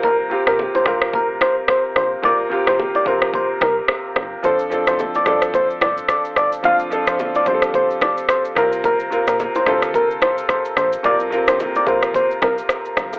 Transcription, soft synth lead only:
X:1
M:4/4
L:1/16
Q:"Swing 16ths" 1/4=109
K:Cmix
V:1 name="Soft synth lead"
B z2 B z c c z B z c z c z c z | d z2 c z d c z c z B z4 z | c z2 c z d d z c z d z d z d z | f z2 c z d c z c z d z c z B z |
B z2 B z c c z B z c z c z c z | d z2 c z d c z c z B z4 z |]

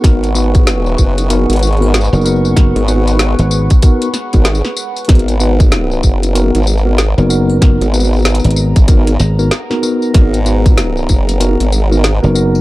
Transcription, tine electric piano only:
X:1
M:4/4
L:1/16
Q:"Swing 16ths" 1/4=95
K:G#m
V:1 name="Tine electric piano"
[B,DFA] z [B,DFB]6 [B,DFA] z2 [B,DFA] z [B,DFA] [B,DFA]2 | [B,DFA] z [B,DFB]6 [B,DFA] z2 [B,DFA] z4 | [B,DFA] z [B,DFB]6 [B,DFA] z2 [B,DFA] z [B,DFA] [B,DFA]2 | [B,DFA] z [B,DFB]6 [B,DFA] z2 [B,DFA] z [B,DFA] [B,DFA]2 |
[B,DFA] z [B,DFB]6 [B,DFA] z2 [B,DFA] z [B,DFA] [B,DFA]2 |]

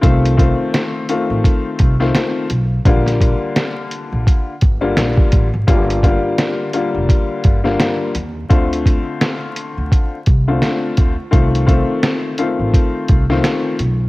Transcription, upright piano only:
X:1
M:4/4
L:1/16
Q:"Swing 16ths" 1/4=85
K:Fmix
V:1 name="Upright piano"
[E,A,CF]2 [E,A,CF]4 [E,A,CF]4- [E,A,CF] [E,A,CF]3 z2 | [D,G,B,F]8- [D,G,B,F] z2 [D,G,B,F]4 z | [D,G,B,F]2 [D,G,B,F]4 [D,G,B,F]4- [D,G,B,F] [D,G,B,F]3 z2 | [D,A,CF]8- [D,A,CF] z2 [D,A,CF]4 z |
[E,A,CF]2 [E,A,CF]4 [E,A,CF]4- [E,A,CF] [E,A,CF]3 z2 |]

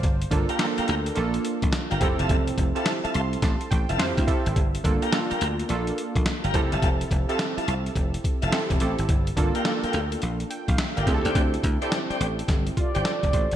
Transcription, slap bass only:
X:1
M:4/4
L:1/16
Q:"Swing 16ths" 1/4=106
K:Gdor
V:1 name="Slap bass" clef=bass
G,,,2 G,,, z3 D,,2 B,,,2 z B,,, z G,,, F,,, ^F,,, | F,,,2 F,,, z3 C,,2 A,,, z A,,, F,,, F,, D,, z _A,,, | G,,,2 G,,, z3 D,,2 B,,,2 z B,,, z G,,, F,,, ^F,,, | F,,,2 F,,, z3 C,,2 F,,,2 z F,,, z E,,, A,,, _A,,, |
G,,,2 G,,, z3 D,,2 B,,,2 z B,,, z G,,, D,, _E,, | D,,2 D,, z3 A,,,2 G,,,2 z G,,, z F,,, A,,, _A,,, |]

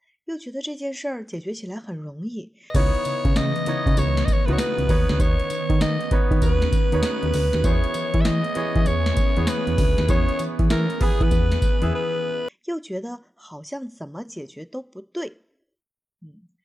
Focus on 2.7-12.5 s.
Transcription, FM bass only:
X:1
M:4/4
L:1/16
Q:"Swing 16ths" 1/4=98
K:Elyd
V:1 name="FM bass" clef=bass
C,, z C, C, C, z C, C, C,,2 z C,, z C,, D,, =D,, | D,, z D, D, D, z D, D, D,,2 z D,, z D,, =D,, ^D,, | E,, z E, E, E, z E, E, E,,2 z E,, z E,, =D,, ^D,, | E,, z E, E, E, z E, E, E,,2 z E,, z4 |]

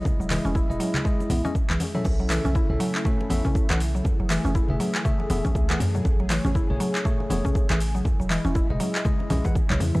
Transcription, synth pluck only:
X:1
M:4/4
L:1/16
Q:"Swing 16ths" 1/4=120
K:F#dor
V:1 name="Synth pluck" clef=bass
z F, E, C E z F, z G, z B, C z E, z F, | z F, E, C E z F, z A, z B, C z E, z F, | z F, E, C E z F, z A, z B, C z E, z F, | z F, E, C E z F, z A, z B, C z E, z F, |
z F, E, C E z F, z G, z C E, z F, C, E, |]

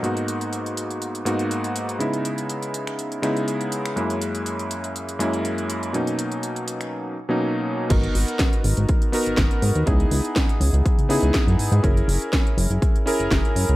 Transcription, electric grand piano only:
X:1
M:4/4
L:1/16
Q:"Swing 16ths" 1/4=122
K:G#m
V:1 name="Electric grand piano"
[G,,A,B,DF]8- [G,,A,B,DF]2 [G,,A,B,DF]6 | [C,G,B,DE]8- [C,G,B,DE]2 [C,G,B,DE]6 | [F,,G,A,CE]8- [F,,G,A,CE]2 [F,,G,A,CE]6 | [B,,F,A,CD]8- [B,,F,A,CD]2 z [B,,F,A,CD]4- [B,,F,A,CD] |
[B,DFA]8- [B,DFA]2 [B,DFA]6 | [B,DEG]8- [B,DEG]2 [B,DEG]6 | [CEGA]8- [CEGA]2 [CEGA]6 |]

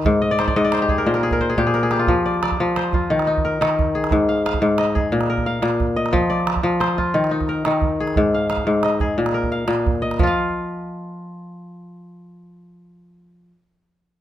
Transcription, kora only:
X:1
M:12/8
L:1/16
Q:3/8=118
K:Eb
V:1 name="Kora"
z2 e d c d e d c G A B c B A B c A G A B A G F- | F z d2 d4 c2 F4 E2 B6 A2- | A2 f2 f4 e2 A4 B2 f6 e2- | e2 d6 c2 F4 E2 B6 A2- |
A2 f2 f4 e2 A4 B2 f6 e2- | e2 z16 z6 | z24 |]
V:2 name="Kora" clef=bass
A,,4 z2 A,,4 z2 B,,4 z2 B,,4 z2 | F,4 z2 F,4 z2 E,4 z2 E,4 z2 | A,,4 z2 A,,4 z2 B,,4 z2 B,,4 z2 | F,4 z2 F,4 z2 E,4 z2 E,4 z2 |
A,,4 z2 A,,4 z2 B,,4 z2 B,,4 z2 | [F,Ff]24- | [F,Ff]24 |]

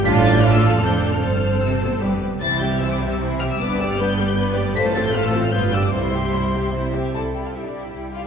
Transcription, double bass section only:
X:1
M:3/4
L:1/8
Q:1/4=152
K:C
V:1 name="Double bass section" clef=bass
A,,,4 F,,,2 | G,,,4 G,,, z | C,,6 | G,,,6 |
A,,,4 G,,,2 | C,,4- C,, z | C,,2 C,,2 C,,2 |]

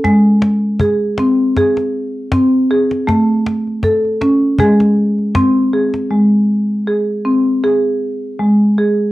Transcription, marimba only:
X:1
M:4/4
L:1/8
Q:"Swing 16ths" 1/4=79
K:none
V:1 name="Marimba"
^G,2 ^G ^B, G2 B, G | z2 A ^C ^G2 ^B, G | z2 ^G ^B, G2 ^G, G |]
V:2 name="Marimba" clef=bass
z8 | A,4 ^G,4 | ^G,8 |]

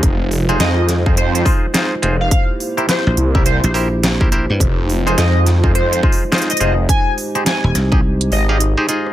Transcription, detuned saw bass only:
X:1
M:4/4
L:1/8
Q:"Swing 16ths" 1/4=105
K:Fm
V:1 name="Detuned saw bass" clef=bass
F,,,2 F,,3 z2 F,,, | z3 C,, z4 | F,,,2 F,,3 z2 F,,, | z4 z A,,, z2 |]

